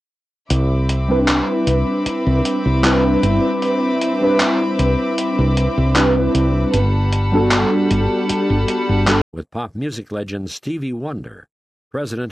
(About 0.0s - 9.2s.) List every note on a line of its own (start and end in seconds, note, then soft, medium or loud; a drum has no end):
0.50 1.40 C2 medium
0.50 6.70 C4 medium
0.50 6.70 E5 medium
0.50 6.70 B5 medium
0.50 6.70 D6 medium
0.50 closed hi-hat medium
0.89 closed hi-hat medium
1.08 2.79 G3 medium
1.08 2.79 C4 medium
1.08 2.80 D4 medium
1.08 2.80 E4 medium
1.08 2.80 B4 medium
1.28 clap loud
1.28 closed hi-hat medium
1.67 1.82 C2 medium
1.67 closed hi-hat medium
2.06 muted fretless electric bass stroke soft
2.06 closed hi-hat medium
2.27 2.40 C2 medium
2.45 closed hi-hat medium
2.66 3.15 C2 medium
2.82 4.16 G3 medium
2.82 4.16 C4 medium
2.82 4.17 D4 medium
2.82 4.17 E4 medium
2.82 4.17 B4 medium
2.82 clap loud
2.82 closed hi-hat medium
3.23 3.38 G1 medium
3.23 closed hi-hat medium
3.62 closed hi-hat medium
4.01 closed hi-hat medium
4.20 5.91 G3 medium
4.20 5.91 C4 medium
4.20 5.92 D4 medium
4.20 5.92 E4 medium
4.20 5.92 B4 medium
4.40 clap loud
4.40 closed hi-hat medium
4.79 4.94 C2 medium
4.79 closed hi-hat medium
5.18 closed hi-hat medium
5.39 5.66 C2 medium
5.57 closed hi-hat medium
5.77 6.27 C2 medium
5.95 6.71 G3 medium
5.95 6.71 C4 medium
5.95 6.71 D4 medium
5.95 6.72 E4 medium
5.95 6.72 B4 medium
5.95 clap loud
5.95 closed hi-hat medium
6.35 6.64 C2 medium
6.35 closed hi-hat medium
6.73 7.63 G1 medium
6.73 9.22 G3 medium
6.73 9.22 F#5 medium
6.73 9.22 A5 medium
6.73 9.22 B5 medium
6.73 closed hi-hat medium
7.13 closed hi-hat medium
7.32 9.02 G3 medium
7.32 9.03 B3 medium
7.32 9.03 D4 medium
7.32 9.03 F#4 medium
7.32 9.04 A4 medium
7.52 clap loud
7.52 closed hi-hat medium
7.91 8.06 G1 medium
7.91 closed hi-hat medium
8.29 muted fretless electric bass stroke soft
8.29 closed hi-hat medium
8.50 8.63 G1 medium
8.68 closed hi-hat medium
8.89 9.22 G1 medium
9.06 9.22 G3 medium
9.06 9.22 B3 medium
9.06 9.22 D4 medium
9.06 9.22 F#4 medium
9.06 9.22 A4 medium
9.06 clap loud
9.06 closed hi-hat medium